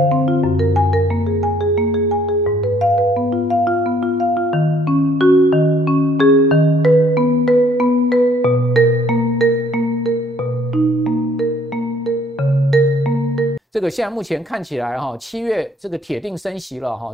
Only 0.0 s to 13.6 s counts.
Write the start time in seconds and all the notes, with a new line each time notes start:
Already playing: D3 C5
0.12 C4
0.28 F4
0.44 F#2
0.59 A#4
0.76 G#5
0.93 A#4
1.10 A#3
1.27 G#4
1.43 G#5
1.61 G#4
1.78 A#3
1.94 G#4
2.11 G#5
2.29 G#4
2.46 G#2
2.64 B4
2.81 F5
2.98 B4
3.16 B3
3.32 F4
3.50 F5
3.67 F4
3.86 B3
4.03 F4
4.20 F5
4.37 F4
4.53 D#3
4.87 C#4
5.20 C#4 F#4
5.53 D#3
5.87 C#4
6.20 C#4 G#4
6.51 D#3
6.85 B4
7.17 B3
7.48 B4
7.80 B3
8.12 B4
8.45 B2
8.76 A#4
9.09 A#3
9.41 A#4
9.73 A#3
10.06 A#4
10.39 B2
10.73 D#4
11.06 A#3
11.39 A#4
11.72 A#3
12.06 A#4
12.39 C#3
12.73 A#4
13.06 A#3
13.38 A#4